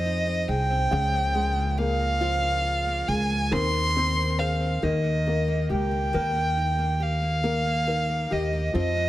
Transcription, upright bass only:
0, 0, Header, 1, 2, 480
1, 0, Start_track
1, 0, Tempo, 869565
1, 506, Time_signature, 6, 3, 24, 8
1, 5013, End_track
2, 0, Start_track
2, 0, Title_t, "Upright bass"
2, 0, Program_c, 0, 32
2, 0, Note_on_c, 0, 41, 107
2, 247, Note_off_c, 0, 41, 0
2, 271, Note_on_c, 0, 36, 88
2, 493, Note_off_c, 0, 36, 0
2, 511, Note_on_c, 0, 37, 109
2, 1682, Note_off_c, 0, 37, 0
2, 1704, Note_on_c, 0, 37, 94
2, 1928, Note_off_c, 0, 37, 0
2, 1944, Note_on_c, 0, 39, 110
2, 2643, Note_off_c, 0, 39, 0
2, 2668, Note_on_c, 0, 39, 88
2, 3126, Note_off_c, 0, 39, 0
2, 3149, Note_on_c, 0, 37, 81
2, 3374, Note_off_c, 0, 37, 0
2, 3392, Note_on_c, 0, 39, 98
2, 4570, Note_off_c, 0, 39, 0
2, 4593, Note_on_c, 0, 39, 87
2, 4817, Note_off_c, 0, 39, 0
2, 4830, Note_on_c, 0, 41, 104
2, 5013, Note_off_c, 0, 41, 0
2, 5013, End_track
0, 0, End_of_file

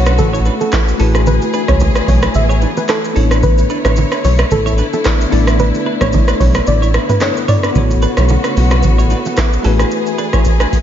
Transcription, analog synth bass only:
0, 0, Header, 1, 2, 480
1, 0, Start_track
1, 0, Tempo, 540541
1, 1126, Time_signature, 4, 2, 24, 8
1, 9614, End_track
2, 0, Start_track
2, 0, Title_t, "Analog synth bass"
2, 0, Program_c, 0, 38
2, 0, Note_on_c, 0, 35, 97
2, 168, Note_on_c, 0, 33, 103
2, 182, Note_off_c, 0, 35, 0
2, 438, Note_off_c, 0, 33, 0
2, 885, Note_on_c, 0, 33, 102
2, 1234, Note_off_c, 0, 33, 0
2, 1497, Note_on_c, 0, 37, 94
2, 1672, Note_off_c, 0, 37, 0
2, 1844, Note_on_c, 0, 35, 87
2, 2019, Note_off_c, 0, 35, 0
2, 2083, Note_on_c, 0, 33, 111
2, 2355, Note_off_c, 0, 33, 0
2, 2805, Note_on_c, 0, 33, 108
2, 3250, Note_off_c, 0, 33, 0
2, 3415, Note_on_c, 0, 33, 95
2, 3590, Note_off_c, 0, 33, 0
2, 3766, Note_on_c, 0, 35, 97
2, 3941, Note_off_c, 0, 35, 0
2, 4008, Note_on_c, 0, 33, 105
2, 4278, Note_off_c, 0, 33, 0
2, 4725, Note_on_c, 0, 33, 105
2, 5074, Note_off_c, 0, 33, 0
2, 5337, Note_on_c, 0, 33, 92
2, 5512, Note_off_c, 0, 33, 0
2, 5684, Note_on_c, 0, 35, 92
2, 5859, Note_off_c, 0, 35, 0
2, 5925, Note_on_c, 0, 33, 105
2, 6196, Note_off_c, 0, 33, 0
2, 6885, Note_on_c, 0, 33, 112
2, 7156, Note_off_c, 0, 33, 0
2, 7257, Note_on_c, 0, 35, 99
2, 7432, Note_off_c, 0, 35, 0
2, 7606, Note_on_c, 0, 35, 97
2, 7846, Note_on_c, 0, 33, 104
2, 7860, Note_off_c, 0, 35, 0
2, 8117, Note_off_c, 0, 33, 0
2, 8566, Note_on_c, 0, 33, 97
2, 8741, Note_off_c, 0, 33, 0
2, 9614, End_track
0, 0, End_of_file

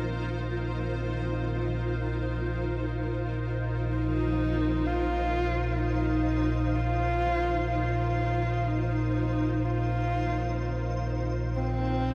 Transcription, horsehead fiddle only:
0, 0, Header, 1, 2, 480
1, 0, Start_track
1, 0, Tempo, 500000
1, 11654, End_track
2, 0, Start_track
2, 0, Title_t, "Horsehead fiddle"
2, 0, Program_c, 0, 110
2, 3767, Note_on_c, 0, 63, 100
2, 4668, Note_on_c, 0, 65, 103
2, 4683, Note_off_c, 0, 63, 0
2, 5577, Note_off_c, 0, 65, 0
2, 5583, Note_on_c, 0, 63, 100
2, 6482, Note_on_c, 0, 65, 101
2, 6497, Note_off_c, 0, 63, 0
2, 7393, Note_off_c, 0, 65, 0
2, 7399, Note_on_c, 0, 65, 91
2, 8322, Note_on_c, 0, 63, 90
2, 8336, Note_off_c, 0, 65, 0
2, 9257, Note_on_c, 0, 65, 89
2, 9272, Note_off_c, 0, 63, 0
2, 10625, Note_off_c, 0, 65, 0
2, 11087, Note_on_c, 0, 60, 106
2, 11654, Note_off_c, 0, 60, 0
2, 11654, End_track
0, 0, End_of_file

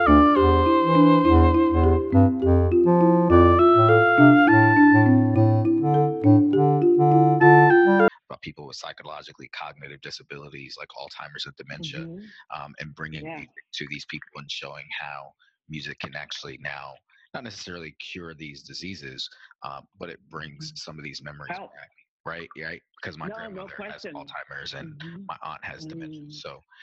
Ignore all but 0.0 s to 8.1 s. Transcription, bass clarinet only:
0, 0, Header, 1, 2, 480
1, 0, Start_track
1, 0, Key_signature, -1, "minor"
1, 0, Tempo, 587084
1, 296, Time_signature, 7, 3, 24, 8
1, 6606, End_track
2, 0, Start_track
2, 0, Title_t, "Bass clarinet"
2, 0, Program_c, 0, 71
2, 54, Note_on_c, 0, 38, 69
2, 161, Note_off_c, 0, 38, 0
2, 298, Note_on_c, 0, 40, 66
2, 509, Note_off_c, 0, 40, 0
2, 662, Note_on_c, 0, 52, 60
2, 977, Note_off_c, 0, 52, 0
2, 1020, Note_on_c, 0, 40, 84
2, 1230, Note_off_c, 0, 40, 0
2, 1381, Note_on_c, 0, 40, 64
2, 1591, Note_off_c, 0, 40, 0
2, 1740, Note_on_c, 0, 43, 70
2, 1845, Note_off_c, 0, 43, 0
2, 1981, Note_on_c, 0, 41, 70
2, 2191, Note_off_c, 0, 41, 0
2, 2340, Note_on_c, 0, 53, 67
2, 2657, Note_off_c, 0, 53, 0
2, 2697, Note_on_c, 0, 41, 75
2, 2909, Note_off_c, 0, 41, 0
2, 3058, Note_on_c, 0, 45, 61
2, 3269, Note_off_c, 0, 45, 0
2, 3419, Note_on_c, 0, 48, 65
2, 3524, Note_off_c, 0, 48, 0
2, 3661, Note_on_c, 0, 45, 63
2, 3871, Note_off_c, 0, 45, 0
2, 4023, Note_on_c, 0, 45, 67
2, 4338, Note_off_c, 0, 45, 0
2, 4379, Note_on_c, 0, 45, 76
2, 4590, Note_off_c, 0, 45, 0
2, 4743, Note_on_c, 0, 50, 68
2, 4952, Note_off_c, 0, 50, 0
2, 5102, Note_on_c, 0, 45, 70
2, 5206, Note_off_c, 0, 45, 0
2, 5339, Note_on_c, 0, 50, 69
2, 5550, Note_off_c, 0, 50, 0
2, 5702, Note_on_c, 0, 50, 68
2, 6017, Note_off_c, 0, 50, 0
2, 6060, Note_on_c, 0, 50, 79
2, 6271, Note_off_c, 0, 50, 0
2, 6422, Note_on_c, 0, 55, 58
2, 6606, Note_off_c, 0, 55, 0
2, 6606, End_track
0, 0, End_of_file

